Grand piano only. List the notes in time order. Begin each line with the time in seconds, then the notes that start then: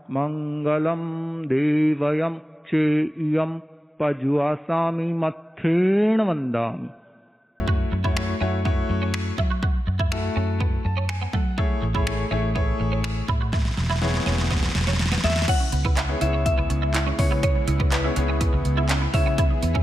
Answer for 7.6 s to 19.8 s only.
Already playing: A3 E4 F#4 C#5
8.04 A3 E4 F#4 C#5
8.16 A3 E4 F#4 C#5
8.41 A3 E4 F#4 C#5
8.65 A3 E4 F#4 C#5
10.11 A3 E4 F#4 A4
10.85 A5
11.09 G#5
11.34 F#5
11.58 A3 E4 G#4 C#5
11.94 A3 E4 G#4 C#5
12.06 A3 E4 G#4 C#5
12.31 A3 E4 G#4 C#5
12.55 A3 E4 G#4 C#5
14.02 B3 E4 G#4 C#5
16.09 B3 E4 G#4 C#5
16.21 B3 E4 G#4 C#5
17.18 B3 E4 G#4 C#5
18.04 B3 E4 G#4 C#5
18.16 B3 E4 G#4 C#5
19.14 B3 E4 G#4 C#5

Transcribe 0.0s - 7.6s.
मंगलम देवयम चेयम पजुआसामि मत्थेण वंदामि